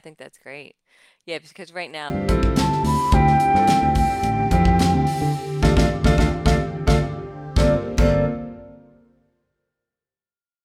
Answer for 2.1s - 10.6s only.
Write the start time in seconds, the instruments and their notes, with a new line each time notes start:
Already playing: analog synth pad D3 C4 G4, grand piano C4 D4 F4 G4, flute F5
2.14 fingered electric bass G2
2.28 grand piano C4 E4 F4 A4, kick, closed hi-hat, high conga, low conga
2.43 kick
2.56 fingered electric bass C2, flute A5, snare, closed hi-hat, high conga
2.72 snare
2.83 fingered electric bass D2, flute B5, open hi-hat
3.12 fingered electric bass D2, grand piano C4 E4 F4 G4, flute G5, kick, closed hi-hat
3.27 snare
3.40 closed hi-hat, muted conga
3.54 fingered electric bass G2, grand piano C4 E4 F4 A4, snare
3.67 snare, closed hi-hat, high conga
3.82 fingered electric bass D2
3.95 flute G5, kick, open hi-hat, muted conga
4.23 fingered electric bass A1, closed hi-hat, muted conga
4.51 fingered electric bass F2, grand piano C4 E4 F4 G4, kick, closed hi-hat, high conga
4.65 kick
4.79 snare, closed hi-hat, high conga
4.94 fingered electric bass D2
5.07 open hi-hat
5.21 fingered electric bass D3
5.62 fingered electric bass D2, grand piano D4 F4 A4, flute F5, kick, snare, high conga
5.76 fingered electric bass D2, grand piano D4 F4 A4, flute F5, kick, snare, high conga
6.03 fingered electric bass D2, grand piano D4 F4 A4, flute F5, kick, snare, high conga
6.17 fingered electric bass D2, grand piano D4 F4 A4, flute F5, kick, snare, high conga
6.45 fingered electric bass D2, grand piano D4 F4 A4, flute F5, kick, snare, high conga
6.86 fingered electric bass D2, grand piano D4 F4 A4, flute F5, kick, snare, high conga
7.56 fingered electric bass G1, analog synth pad G3 F4 A4 A#4 C5, grand piano A#3 C4 F4 A4, flute D5, kick, snare, muted conga
7.97 fingered electric bass G1, grand piano A#3 C4 F4 A4, flute D5, kick, crash, muted conga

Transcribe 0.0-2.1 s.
think that's great. Yeah, because right now